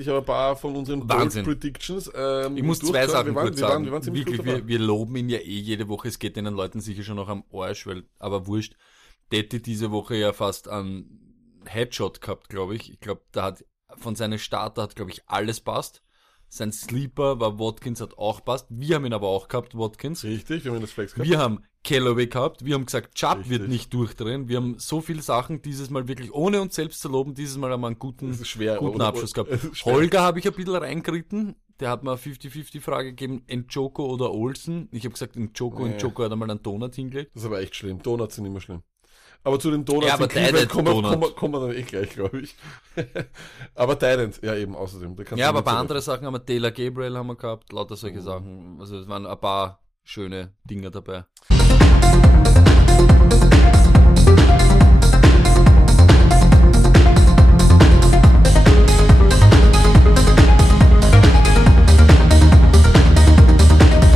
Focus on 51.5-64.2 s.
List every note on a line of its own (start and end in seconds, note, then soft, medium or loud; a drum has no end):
51.59 51.68 F1 loud
51.59 51.63 A#3 medium
51.59 open hi-hat loud
51.59 tambourine medium
51.70 51.79 F1 medium
51.70 51.74 C4 medium
51.70 closed hi-hat medium
51.70 tambourine soft
51.81 51.87 F3 medium
51.81 kick loud
51.81 snare loud
51.81 closed hi-hat medium
51.81 tambourine soft
51.91 52.00 F1 medium
51.91 51.97 F3 medium
52.02 52.11 F1 loud
52.02 52.11 F4 medium
52.02 open hi-hat loud
52.02 tambourine medium
52.13 52.22 F1 loud
52.13 52.19 F3 medium
52.13 closed hi-hat medium
52.13 tambourine soft
52.24 52.27 C4 medium
52.24 kick loud
52.24 closed hi-hat medium
52.24 tambourine soft
52.34 52.43 F1 medium
52.34 52.43 D#3 medium
52.45 52.54 F1 loud
52.45 52.49 A#3 medium
52.45 open hi-hat loud
52.45 tambourine medium
52.56 52.64 F2 medium
52.56 52.59 C4 medium
52.56 closed hi-hat medium
52.56 tambourine soft
52.66 52.72 F3 medium
52.66 kick loud
52.66 snare loud
52.66 closed hi-hat medium
52.66 tambourine soft
52.77 52.86 F1 medium
52.77 52.83 F3 medium
52.77 tambourine soft
52.88 52.96 F1 loud
52.88 52.97 F4 medium
52.88 open hi-hat loud
52.88 tambourine medium
52.99 53.07 F1 medium
52.99 53.04 F3 medium
52.99 closed hi-hat medium
52.99 tambourine soft
53.09 53.13 C4 medium
53.09 kick loud
53.09 closed hi-hat medium
53.09 tambourine soft
53.20 53.29 F1 medium
53.20 53.29 F3 medium
53.31 53.39 F1 loud
53.31 53.34 A#3 medium
53.31 open hi-hat loud
53.31 tambourine medium
53.41 53.50 F1 medium
53.41 53.45 F3 medium
53.41 closed hi-hat medium
53.41 tambourine soft
53.52 53.58 F3 medium
53.52 kick loud
53.52 snare loud
53.52 closed hi-hat medium
53.63 53.71 F1 medium
53.63 53.69 F4 medium
53.73 53.82 F1 loud
53.73 53.82 F4 medium
53.73 kick medium
53.73 open hi-hat loud
53.73 tambourine medium
53.84 53.93 F1 loud
53.84 53.90 F3 medium
53.84 closed hi-hat medium
53.84 tambourine soft
53.95 53.98 C4 medium
53.95 kick loud
53.95 closed hi-hat medium
53.95 tambourine soft
54.06 54.14 F1 medium
54.06 54.14 F3 medium
54.16 54.25 F1 loud
54.16 54.25 F2 medium
54.16 open hi-hat loud
54.16 tambourine medium
54.27 54.36 F2 medium
54.27 54.33 G3 loud
54.27 closed hi-hat medium
54.27 tambourine soft
54.38 54.44 F3 medium
54.38 kick loud
54.38 snare loud
54.38 closed hi-hat medium
54.38 tambourine soft
54.48 54.57 F1 medium
54.48 54.54 F4 medium
54.48 tambourine soft
54.59 54.68 F1 loud
54.59 54.68 F4 medium
54.59 open hi-hat loud
54.59 tambourine medium
54.70 54.79 F1 medium
54.70 54.79 G3 medium
54.70 closed hi-hat medium
54.70 tambourine soft
54.81 54.84 F3 medium
54.81 kick loud
54.81 closed hi-hat medium
54.81 tambourine soft
54.91 55.00 F1 medium
54.91 54.97 F2 medium
55.02 55.11 F1 loud
55.02 55.06 A#3 medium
55.02 open hi-hat loud
55.02 tambourine medium
55.13 55.21 F1 medium
55.13 55.16 C4 medium
55.13 closed hi-hat medium
55.13 tambourine soft
55.23 55.29 F3 medium
55.23 kick loud
55.23 snare loud
55.23 closed hi-hat medium
55.23 tambourine soft
55.34 55.43 F1 medium
55.34 55.40 F3 medium
55.45 55.54 F1 loud
55.45 55.54 F4 medium
55.45 open hi-hat loud
55.45 tambourine medium
55.56 55.64 F1 medium
55.56 55.62 F3 medium
55.56 closed hi-hat soft
55.56 tambourine soft
55.66 55.70 C4 medium
55.66 kick loud
55.66 closed hi-hat medium
55.66 tambourine soft
55.77 55.86 F1 medium
55.77 55.86 D#3 medium
55.88 55.96 F1 loud
55.88 55.91 A#3 medium
55.88 open hi-hat loud
55.88 tambourine medium
55.98 56.07 F2 medium
55.98 56.02 C4 medium
55.98 closed hi-hat medium
55.98 tambourine soft
56.09 56.15 F3 medium
56.09 kick loud
56.09 snare loud
56.09 closed hi-hat medium
56.09 tambourine soft
56.20 56.29 F1 medium
56.20 56.26 F3 medium
56.20 tambourine soft
56.31 56.39 F1 loud
56.31 56.39 F4 medium
56.31 open hi-hat loud
56.31 tambourine medium
56.41 56.50 F1 medium
56.41 56.47 F3 medium
56.41 closed hi-hat medium
56.41 tambourine soft
56.52 56.56 C4 medium
56.52 kick loud
56.52 closed hi-hat medium
56.52 tambourine soft
56.63 56.71 F1 medium
56.63 56.72 F3 medium
56.73 56.82 F1 loud
56.73 56.77 A#3 medium
56.73 open hi-hat loud
56.73 tambourine medium
56.84 56.93 F1 medium
56.84 56.88 F3 medium
56.84 closed hi-hat medium
56.84 tambourine soft
56.95 57.01 F3 medium
56.95 kick loud
56.95 snare loud
56.95 closed hi-hat medium
56.95 tambourine soft
57.06 57.14 F1 medium
57.06 57.12 F4 medium
57.16 57.25 F1 loud
57.16 57.25 F4 medium
57.16 kick medium
57.16 open hi-hat loud
57.16 tambourine medium
57.27 57.36 F1 loud
57.27 57.33 F3 medium
57.27 closed hi-hat medium
57.27 tambourine soft
57.38 57.41 C4 medium
57.38 kick loud
57.38 closed hi-hat medium
57.38 tambourine soft
57.49 57.57 F1 medium
57.49 57.57 F3 medium
57.59 57.68 F1 loud
57.59 57.65 F3 medium
57.59 open hi-hat loud
57.59 tambourine medium
57.70 57.79 F2 medium
57.70 57.76 F3 medium
57.70 closed hi-hat soft
57.70 tambourine soft
57.81 57.89 D#3 medium
57.81 kick loud
57.81 snare loud
57.81 closed hi-hat medium
57.81 tambourine soft
57.91 58.00 F1 medium
57.91 58.00 F3 medium
57.91 closed hi-hat soft
57.91 tambourine soft
58.02 58.11 F1 loud
58.02 58.06 F3 medium
58.02 open hi-hat loud
58.02 tambourine medium
58.13 58.21 F1 medium
58.13 58.16 F4 medium
58.13 closed hi-hat soft
58.13 tambourine soft
58.24 58.27 G#3 medium
58.24 kick loud
58.24 closed hi-hat medium
58.24 tambourine soft
58.34 58.43 G#1 medium
58.34 58.40 G#2 medium
58.45 58.54 G#1 loud
58.45 58.48 C4 medium
58.45 open hi-hat loud
58.45 ride medium
58.45 tambourine medium
58.55 58.64 G#1 medium
58.55 58.59 D#4 medium
58.55 closed hi-hat medium
58.55 tambourine soft
58.66 58.72 G#3 medium
58.66 kick loud
58.66 snare loud
58.66 closed hi-hat medium
58.66 tambourine soft
58.77 58.86 G#1 medium
58.77 58.83 G#3 medium
58.88 58.96 G#1 loud
58.88 58.97 G#4 medium
58.88 open hi-hat loud
58.88 ride medium
58.88 tambourine medium
58.99 59.07 G#1 medium
58.99 59.04 G#3 medium
58.99 closed hi-hat medium
58.99 tambourine soft
59.09 59.13 D#4 medium
59.09 kick loud
59.09 closed hi-hat medium
59.09 tambourine soft
59.20 59.29 G#1 medium
59.20 59.29 G3 medium
59.31 59.39 G#1 loud
59.31 59.34 C4 medium
59.31 open hi-hat loud
59.31 ride medium
59.31 tambourine medium
59.41 59.50 G#2 medium
59.41 59.45 D#4 medium
59.41 closed hi-hat medium
59.41 tambourine soft
59.52 59.58 G#3 medium
59.52 kick loud
59.52 snare loud
59.52 closed hi-hat medium
59.52 tambourine soft
59.63 59.71 G#1 medium
59.63 59.69 G#3 medium
59.63 tambourine soft
59.73 59.82 G#1 loud
59.73 59.82 G#4 medium
59.73 open hi-hat loud
59.73 ride medium
59.73 tambourine medium
59.84 59.93 G#1 medium
59.84 59.90 G#3 medium
59.84 closed hi-hat soft
59.84 tambourine soft
59.95 59.98 D#4 medium
59.95 kick loud
59.95 closed hi-hat medium
59.95 tambourine soft
60.06 60.14 G#1 medium
60.06 60.14 G#3 medium
60.16 60.25 G#1 loud
60.16 60.20 C4 medium
60.16 open hi-hat loud
60.16 ride medium
60.16 tambourine medium
60.27 60.36 G#1 medium
60.27 60.31 G#3 medium
60.27 closed hi-hat medium
60.27 tambourine soft
60.38 60.44 G#3 medium
60.38 kick loud
60.38 snare loud
60.38 closed hi-hat medium
60.38 tambourine soft
60.48 60.57 G#1 medium
60.48 60.54 G#4 medium
60.59 60.68 G#1 loud
60.59 60.68 G#4 medium
60.59 kick medium
60.59 open hi-hat loud
60.59 ride medium
60.59 tambourine medium
60.70 60.79 G#1 medium
60.70 60.76 G#3 medium
60.70 closed hi-hat medium
60.70 tambourine soft
60.81 60.84 D#4 medium
60.81 kick loud
60.81 closed hi-hat medium
60.81 tambourine soft
60.91 61.00 G#1 medium
60.91 61.00 G#3 medium
61.02 61.11 G#1 loud
61.02 61.11 G#2 medium
61.02 open hi-hat loud
61.02 ride medium
61.02 tambourine medium
61.13 61.21 G#2 medium
61.13 61.19 A#3 loud
61.13 closed hi-hat medium
61.13 tambourine soft
61.23 61.29 G#3 medium
61.23 kick loud
61.23 snare loud
61.23 closed hi-hat medium
61.23 tambourine soft
61.34 61.43 G#1 medium
61.34 61.40 G#4 medium
61.34 tambourine soft
61.45 61.54 G#1 loud
61.45 61.54 G#4 medium
61.45 open hi-hat loud
61.45 ride medium
61.45 tambourine medium
61.56 61.64 G#1 medium
61.56 61.64 A#3 medium
61.56 closed hi-hat medium
61.56 tambourine soft
61.66 61.70 D#3 medium
61.66 kick loud
61.66 closed hi-hat medium
61.66 tambourine soft
61.77 61.83 D#2 medium
61.77 61.86 D#2 medium
61.88 61.96 D#2 loud
61.88 61.91 G3 medium
61.88 open hi-hat loud
61.88 ride medium
61.88 tambourine medium
61.98 62.07 D#2 medium
61.98 62.02 A#3 medium
61.98 closed hi-hat medium
61.98 tambourine soft
62.09 62.15 D#3 medium
62.09 kick loud
62.09 snare loud
62.09 closed hi-hat medium
62.09 tambourine soft
62.20 62.29 D#2 medium
62.20 62.26 D#3 medium
62.31 62.39 D#2 loud
62.31 62.39 D#4 medium
62.31 open hi-hat loud
62.31 ride medium
62.31 tambourine medium
62.41 62.50 D#2 medium
62.41 62.47 D#3 medium
62.41 closed hi-hat medium
62.41 tambourine soft
62.52 62.56 A#3 medium
62.52 kick loud
62.52 closed hi-hat medium
62.52 tambourine soft
62.63 62.71 D#2 medium
62.63 62.72 C#3 medium
62.73 62.82 D#2 loud
62.73 62.77 G3 medium
62.73 open hi-hat loud
62.73 ride medium
62.73 tambourine medium
62.84 62.93 D#1 medium
62.84 62.88 A#3 medium
62.84 closed hi-hat medium
62.84 tambourine soft
62.95 63.01 D#3 medium
62.95 kick loud
62.95 snare loud
62.95 closed hi-hat medium
62.95 tambourine soft
63.05 63.14 D#2 medium
63.05 63.11 D#3 medium
63.05 tambourine soft
63.16 63.25 D#2 loud
63.16 63.25 D#4 medium
63.16 open hi-hat loud
63.16 ride medium
63.16 tambourine medium
63.27 63.36 D#2 medium
63.27 63.33 D#3 medium
63.27 closed hi-hat medium
63.27 tambourine soft
63.38 63.41 A#3 medium
63.38 kick loud
63.38 closed hi-hat medium
63.38 tambourine soft
63.48 63.57 D#2 medium
63.48 63.57 D#3 medium
63.48 closed hi-hat soft
63.48 tambourine soft
63.59 63.68 D#2 loud
63.59 63.63 G3 medium
63.59 open hi-hat loud
63.59 ride medium
63.59 tambourine medium
63.70 63.79 D#2 medium
63.70 63.73 D#3 medium
63.70 closed hi-hat medium
63.70 tambourine soft
63.81 63.86 D#3 medium
63.81 kick loud
63.81 snare loud
63.81 closed hi-hat medium
63.81 tambourine soft
63.91 64.00 D#2 medium
63.91 63.97 D#4 medium
63.91 closed hi-hat soft
63.91 tambourine soft
64.02 64.11 D#2 medium
64.02 64.11 D#4 medium
64.02 kick medium
64.02 open hi-hat loud
64.02 ride medium
64.02 tambourine medium
64.13 closed hi-hat medium
64.13 tambourine soft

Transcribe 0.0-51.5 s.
Ich habe ein paar von unseren Wahnsinn. Bold Predictions. Ähm, Ich muss zwei. Sachen wir waren, kurz wir waren, sagen. wir waren Wirklich, wir, wir loben ihn ja eh jede Woche. Es geht den Leuten sicher schon noch am Arsch, weil, aber wurscht. Detti diese Woche ja fast einen Headshot gehabt, glaube ich. Ich glaube, da hat, von seinen Starter hat, glaube ich, alles passt. Sein Sleeper war Watkins, hat auch passt. Wir haben ihn aber auch gehabt, Watkins. Richtig, wir haben das Flex gehabt. Wir haben Callaway gehabt, wir haben gesagt, Chubb Richtig. wird nicht durchdrehen. Wir haben so viele Sachen dieses Mal wirklich, ohne uns selbst zu loben, dieses Mal haben wir einen guten, schwer, guten oder- Abschluss gehabt. Holger habe ich ein bisschen reingeritten. Der hat mir eine 50-50 Frage gegeben, Njoko oder Olsen. Ich habe gesagt, Njoko, Nee. Njoko hat einmal einen Donut hingelegt. Das ist aber echt schlimm. Donuts sind immer schlimm. Aber zu den Donuts Ja, aber Cleveland kommen, wir- Donut. kommen, kommen wir dann eh gleich, glaube ich. aber Trident, ja eben, außerdem. Ja, aber ein paar andere Sachen haben wir, Taylor Gabriel haben wir gehabt, lauter solche Mhm. Sachen. Also es waren ein paar schöne Dinger dabei.